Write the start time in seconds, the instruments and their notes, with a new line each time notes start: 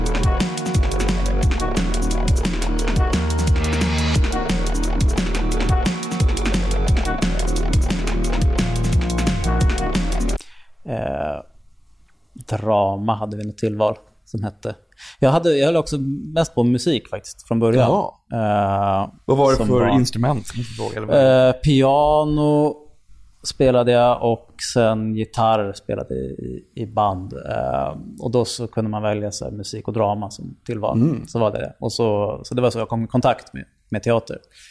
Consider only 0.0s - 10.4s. Already playing: wobble bass D#1, synth drone D#3 A#3 F#4
0.06 closed hi-hat, shaker
0.15 snare
0.23 brass ensemble A#3 D#4 F#4, kick, closed hi-hat
0.40 snare, closed hi-hat, shaker
0.58 closed hi-hat, shaker
0.66 snare, shaker
0.74 wobble bass F#1, kick, closed hi-hat, shaker
0.83 snare
0.92 closed hi-hat, shaker
1.00 snare, shaker
1.09 snare, closed hi-hat, shaker
1.26 closed hi-hat, shaker
1.43 wobble bass D#1, synth drone A#4, kick, closed hi-hat, shaker
1.51 snare
1.60 brass ensemble A#3 D#4 F#4, closed hi-hat
1.77 wobble bass D#1, snare, closed hi-hat, shaker
1.94 closed hi-hat, shaker
2.02 shaker
2.11 closed hi-hat, shaker
2.28 kick, closed hi-hat, shaker
2.36 shaker
2.45 snare, closed hi-hat, shaker
2.53 snare
2.62 snare, closed hi-hat, shaker
2.79 closed hi-hat, shaker
2.88 snare
2.96 brass ensemble A#3 D#4 F#4, kick, closed hi-hat, shaker
3.13 fm bass D#2, snare, closed hi-hat, shaker
3.30 closed hi-hat, shaker
3.39 snare, shaker
3.47 kick, closed hi-hat, reverse cymbal, shaker
3.56 snare
3.64 closed hi-hat, shaker
3.73 snare, shaker
3.81 snare, closed hi-hat, shaker
3.98 closed hi-hat, shaker
4.15 wobble bass D#1, synth drone F#4, kick, closed hi-hat, shaker
4.24 snare
4.32 brass ensemble A#3 D#4 F#4, closed hi-hat
4.49 wobble bass D#1, snare, closed hi-hat, shaker
4.67 closed hi-hat, shaker
4.75 shaker
4.84 closed hi-hat, shaker
5.01 kick, closed hi-hat, shaker
5.09 shaker
5.18 snare, closed hi-hat, shaker
5.26 snare
5.35 snare, closed hi-hat, shaker
5.52 closed hi-hat, shaker
5.60 snare
5.69 brass ensemble A#3 D#4 F#4, kick, closed hi-hat
5.86 snare, closed hi-hat, shaker
6.03 closed hi-hat, shaker
6.12 snare, shaker
6.20 wobble bass F#1, kick, closed hi-hat, shaker
6.29 snare
6.37 closed hi-hat, shaker
6.46 snare, shaker
6.54 snare, closed hi-hat, shaker
6.71 closed hi-hat, shaker
6.88 wobble bass D#1, synth drone F4, kick, closed hi-hat, shaker
6.97 snare
7.05 brass ensemble A#3 D#4 F#4, closed hi-hat
7.22 wobble bass D#1, snare, closed hi-hat, shaker
7.39 closed hi-hat, shaker
7.48 shaker
7.56 closed hi-hat, shaker
7.73 kick, closed hi-hat, shaker
7.82 shaker
7.90 snare, closed hi-hat, shaker
7.99 snare
8.07 snare, closed hi-hat, shaker
8.24 closed hi-hat, shaker
8.33 snare
8.42 kick, closed hi-hat
8.59 fm bass D#1, snare, closed hi-hat, shaker
8.76 closed hi-hat, shaker
8.84 snare, shaker
8.93 fm bass A#1, kick, closed hi-hat, shaker
9.01 snare
9.10 closed hi-hat, shaker
9.18 snare, shaker
9.27 snare, closed hi-hat, shaker
9.44 fm bass A#1, brass ensemble A#3 D#4 F#4, closed hi-hat, shaker
9.61 wobble bass D#1, synth drone F#4, kick, closed hi-hat, shaker
9.70 snare
9.78 brass ensemble A#3 D#4 F#4, closed hi-hat
9.95 wobble bass D#1, snare, closed hi-hat, shaker
10.12 closed hi-hat, shaker
10.21 shaker
10.29 closed hi-hat, shaker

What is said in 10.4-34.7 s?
eh, drama, hade vi något tillval som hette. Jag, hade, jag höll också mest på musik faktiskt från början. Eh, Vad var det för var- instrument? som fråga, eller? Eh, piano spelade jag och sen gitarr spelade i, i band. Eh, och då så kunde man välja så musik och drama som tillval. Så var det det. Och så, så det var så jag kom i kontakt med, med teater.